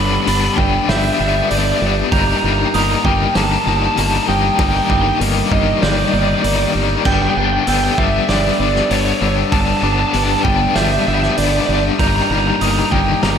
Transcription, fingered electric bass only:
Already playing: G1
0.27 G1
0.58 G1
0.89 G1
1.20 G1
1.51 G1
1.82 G1
2.12 G1
2.44 G1
2.74 G1
3.05 G1
3.36 G1
3.67 G1
3.98 G1
4.29 G1
4.59 G1
4.90 G1
5.21 G1
5.51 G1
5.82 G1
6.13 G1
6.44 G1
6.75 G1
7.06 G1
7.37 G1
7.67 G1
7.98 G1
8.29 G1
8.60 G1
8.91 G1
9.22 G1
9.52 G1
9.83 G1
10.14 G1
10.45 G1
10.76 G1
11.07 G1
11.38 G1
11.69 G1
11.99 G1
12.30 G1
12.61 G1
12.92 G1
13.23 G1

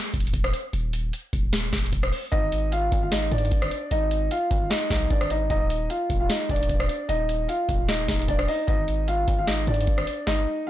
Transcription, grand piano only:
2.32 D#4 D#5
2.72 F4 F5
3.03 F4 F5
3.12 D#4 D#5
3.32 D4 D5
3.91 D#4 D#5
4.31 F4 F5
4.70 D#4 D#5
4.91 D#4 D#5
5.10 D4 D5
5.30 D#4 D#5
5.50 D#4 D#5
5.90 F4 F5
6.20 F4 F5
6.30 D#4 D#5
6.50 D4 D5
7.09 D#4 D#5
7.48 F4 F5
7.88 D#4 D#5
8.09 D#4 D#5
8.28 D4 D5
8.48 D#4 D#5
8.67 D#4 D#5
9.08 F4 F5
9.38 F4 F5
9.47 D#4 D#5
9.67 D4 D5
10.27 D#4 D#5

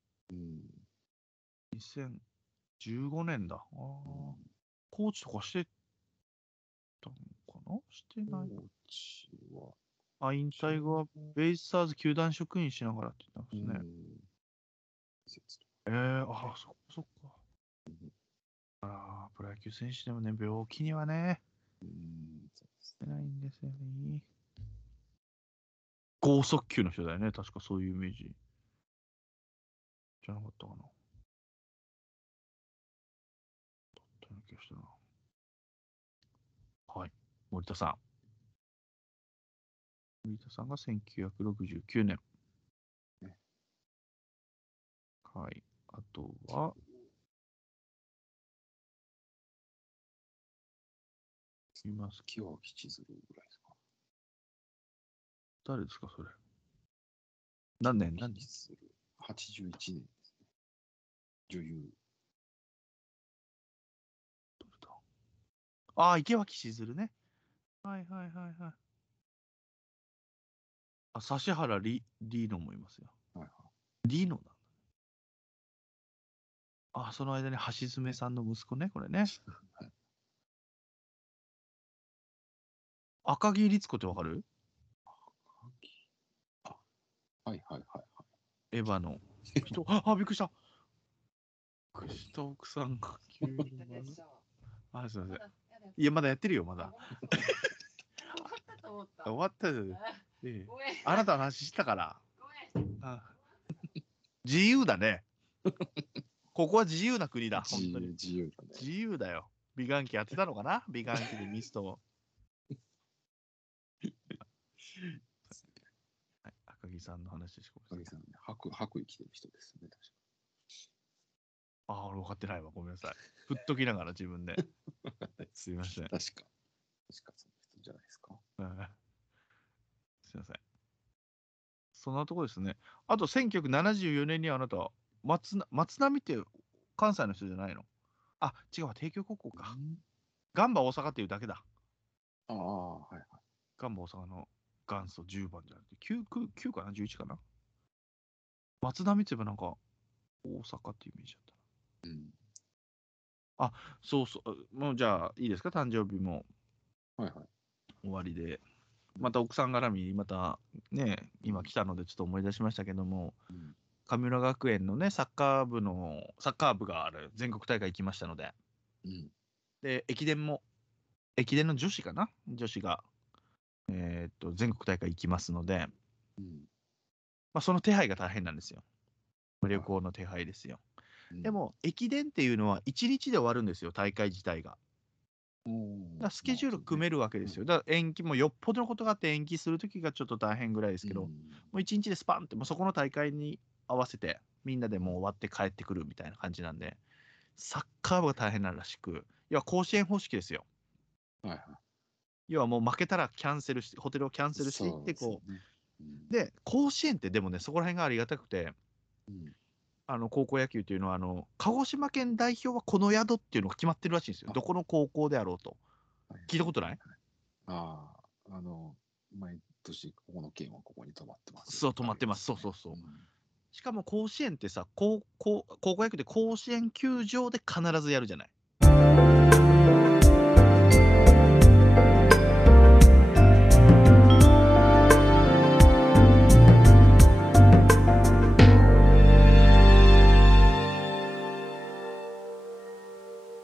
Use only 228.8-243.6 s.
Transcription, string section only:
Already playing: D3 F3 G3 C4 A5
233.01 D3
233.89 A4
238.59 D3
238.70 G3
238.80 C4
238.90 F4
239.01 A5

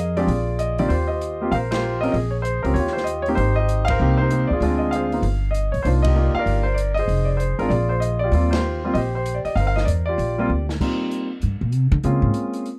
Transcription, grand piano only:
Already playing: G#4 A#4 D#5
0.17 G#3 C4 D4 F4 G4 G#4 D5
0.59 D#5
0.79 D#3 A#3 C4 F4 G4 D5
0.88 F4 G4 C5
1.08 G4 C5 D#5
1.41 A#3 C4 F4 G4
1.52 A#4 C5 F5
1.71 F4 G4 C5
2.01 C4 C#4 F4 A#4 D#5
2.12 G#4 D#5
2.31 C#5
2.42 C5
2.63 C4 C#4 F4 G4 A#4
2.74 C#5
2.78 F4 G4
2.93 C5
3.04 D#5
3.22 C#5
3.28 A#3 C4 D#4 G4
3.35 G4 C5
3.39 D#4
3.56 C5 D#5
3.60 G4
3.85 F5
3.90 A#4 C5
4.00 A#3 C4 D#4 G4
4.17 C5
4.22 D#4 G4
4.30 A#3 C4 D#4 G4
4.47 D5
4.53 F4 G#4
4.62 G#3 C4 D4 F4
4.78 D#5
4.91 F5
4.95 G#4 C5
5.13 A#3 B3 D#4 F4
5.51 D#5
5.72 C#5
5.82 A#3 D4 D#4 F4 C5
6.02 D#5
6.07 G4 A#4
6.15 A#3 D#4 F4 D5
6.35 F5
6.39 A#4 D5
6.63 C5
6.74 D5
6.94 D#5
6.99 G#4 C5
7.25 D5
7.37 C5
7.59 G#3 C4 D4 F4 A#4
7.69 D5
7.73 F4 G#4
7.89 C5
8.00 D#5
8.19 D5
8.24 F4 G4
8.33 G3 A#3 C4 F4
8.51 F4 G4 C5
8.84 G3 A#3 C4 F4
8.94 G4 C5 D#5
9.15 C5
9.34 D5
9.45 D5 D#5
9.55 C5 F5
9.60 A#4
9.67 F5
9.76 D#5
9.85 D5
10.06 F4 G4 D5
10.38 G3 A#3 C4 F4
10.80 G3 A#3 C4 D#4 F4
12.04 G#3 A#3 C4 C#4 F4

